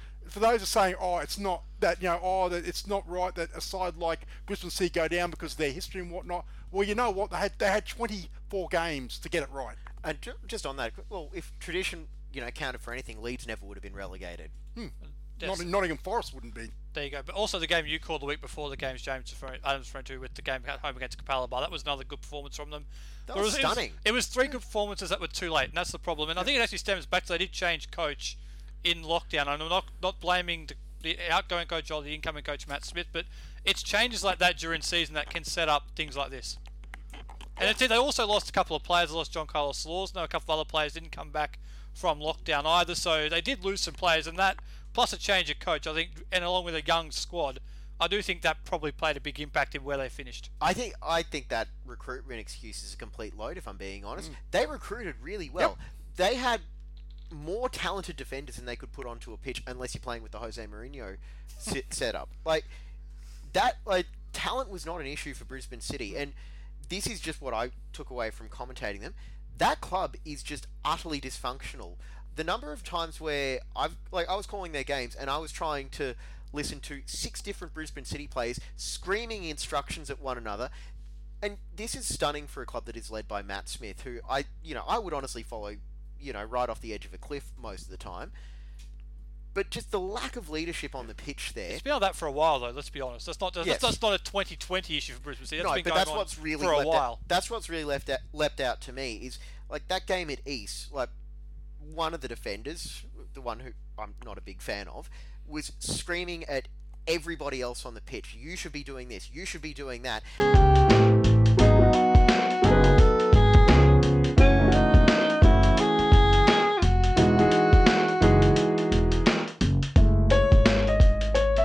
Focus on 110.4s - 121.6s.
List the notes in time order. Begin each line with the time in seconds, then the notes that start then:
Already playing: C#3 G#3 B3 C#4 G#4
110.41 muted upright bass stroke, closed hi-hat
110.54 C#2 G4, kick, closed hi-hat
110.76 closed hi-hat
110.87 A1 E3 A3 C4 G4, snare, closed hi-hat
111.24 A1, closed hi-hat
111.46 closed hi-hat
111.57 G#1 F#3 B3 D#4 G#4, closed hi-hat
111.79 F#3 B3 D#4 F#4
111.93 F#4, closed hi-hat
112.15 kick, closed hi-hat
112.29 snare, closed hi-hat
112.50 closed hi-hat
112.62 F#1 F#3 B3 D#4 G#4 A4, closed hi-hat
112.71 B4
112.84 closed hi-hat
112.98 A4, kick, closed hi-hat
113.20 closed hi-hat
113.33 G#1 G#4, kick, closed hi-hat
113.53 kick, closed hi-hat
113.67 C#2 F3 B3 C#4 G#4, snare, closed hi-hat
114.03 C#2, closed hi-hat
114.24 closed hi-hat
114.37 F#1 E3 A3 C#4 F#4, kick, closed hi-hat
114.58 E3 A3 C#4 D#4
114.68 F#4
114.72 D#4, closed hi-hat
114.94 E1, kick, closed hi-hat
115.08 snare, closed hi-hat
115.30 closed hi-hat
115.41 F#1 E3 A3 C#4 E4 F#4, kick, closed hi-hat
115.63 closed hi-hat
115.77 G#4, closed hi-hat
115.99 muted upright bass stroke, closed hi-hat
116.12 F#1, kick, closed hi-hat
116.33 closed hi-hat
116.47 snare, closed hi-hat
116.78 F4
116.82 F1 F#4, closed hi-hat
117.04 closed hi-hat
117.16 E1 E3 G#3 D#4 F#4, closed hi-hat
117.37 E3 G#3 D#4 G#4, closed hi-hat
117.51 closed hi-hat
117.73 kick, closed hi-hat
117.86 snare, closed hi-hat
118.08 closed hi-hat
118.20 F#1 E3 G#3 D#4 G#4, closed hi-hat
118.42 closed hi-hat
118.56 closed hi-hat
118.78 closed hi-hat
118.91 E1, closed hi-hat
119.12 closed hi-hat
119.26 snare, closed hi-hat
119.48 closed hi-hat
119.61 F#1, closed hi-hat
119.83 closed hi-hat
119.96 F#1 G#3 A3 E4, kick, closed hi-hat
120.30 C#5, closed hi-hat
120.52 G#1, kick, closed hi-hat
120.66 snare, closed hi-hat
120.87 D#5, closed hi-hat
121.00 kick, closed hi-hat
121.21 closed hi-hat
121.35 C#5, closed hi-hat
121.56 E5, closed hi-hat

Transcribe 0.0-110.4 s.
for those who are saying, oh, it's not that, you know, oh, that it's not right that a side like Brisbane City go down because of their history and whatnot. Well, you know what? They had they had 24 games to get it right. And just on that, well, if tradition, you know, counted for anything, Leeds never would have been relegated. Hmm. Yes. Not, Nottingham Forest wouldn't be. There you go. But also the game you called the week before the games James referring, Adams referring to with the game at home against Capalaba. That was another good performance from them. That But was it it stunning. It was, three good performances that were too late, and that's the problem. And I think it actually stems back to they did change coach in lockdown. And I'm not not blaming the, the outgoing coach or the incoming coach Matt Smith, but it's changes like that during season that can set up things like this. And it's, they also lost a couple of players. They lost John Carlos Laws. No, a couple of other players didn't come back from lockdown either. So they did lose some players, and that plus a change of coach, I think, and along with a young squad, I do think that probably played a big impact in where they finished. I think I think that recruitment excuse is a complete load. If I'm being honest, mm. they recruited really well. They had more talented defenders than they could put onto a pitch, unless you're playing with the Jose Mourinho sit, setup. Like that, like talent was not an issue for Brisbane City, and this is just what I took away from commentating them. That club is just utterly dysfunctional. The number of times where I've like I was calling their games and I was trying to listen to six different Brisbane City players screaming instructions at one another. And this is stunning for a club that is led by Matt Smith, who I, you know, I would honestly follow, you know, right off the edge of a cliff most of the time. But just the lack of leadership on the pitch there. It's been like that for a while, though. Let's be honest. That's not that's, Yes. that's not a 2020 issue for Brisbane City. That's no, been but going that's on what's really for a while. Out, that's what's really left out, leapt out to me is like that game at East. Like one of the defenders, the one who I'm not a big fan of, was screaming at everybody else on the pitch. You should be doing this. You should be doing that.